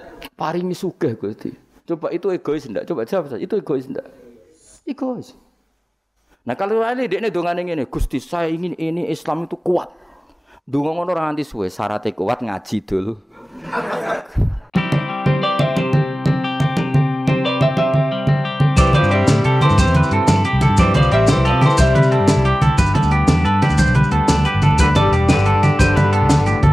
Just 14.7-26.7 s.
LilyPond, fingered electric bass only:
\new Staff \with { instrumentName = "Fingered electric bass" } { \clef bass \time 12/8 \key c \major \tempo 4. = 120 r1. | r1. | c,8 r16 g,8. a,8 c8 r16 g,8 e,8 r16 g,16 r16 g,8 r16 c,8 g,16~ | g,8 c,8 a,,8. c,8 c8 r16 c,8 c8. g,8 c,8 r16 c,16 r16 |
g,,8 r16 d,8. e,8 g,8 r16 d,8 b,,8 r16 d,16 r16 d,8 r16 g,,8 d,16~ | d,8 g,,8 e,,8. g,,8 g,8 r16 g,,8 g,8. d,8 g,,8 r16 g,,16 r16 | }